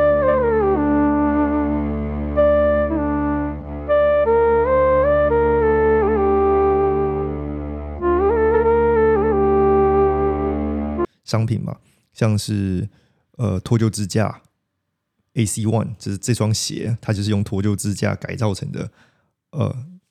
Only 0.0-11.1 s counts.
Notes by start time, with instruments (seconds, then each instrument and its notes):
Already playing: cello section D2, duduk D5
0.23 duduk C5
0.28 duduk C5 D5
0.39 duduk A#4
0.52 duduk A4
0.63 duduk G4
0.77 duduk D4
2.37 duduk D5
2.90 duduk E4
2.98 duduk D4
3.65 cello section D2
3.89 duduk D5
4.26 duduk A#4
4.67 duduk C5
5.05 duduk D5
5.31 duduk A#4
5.62 duduk A4
6.03 duduk G4
6.08 duduk A4
6.17 duduk G4
7.99 duduk F4
8.05 cello section D2
8.21 duduk G4
8.30 duduk A#4
8.36 duduk A4
8.51 duduk A4 A#4
8.58 duduk A#4
8.64 duduk A#4
8.96 duduk A4
9.16 duduk G4
9.23 duduk A4
9.33 duduk G4
10.97 duduk F4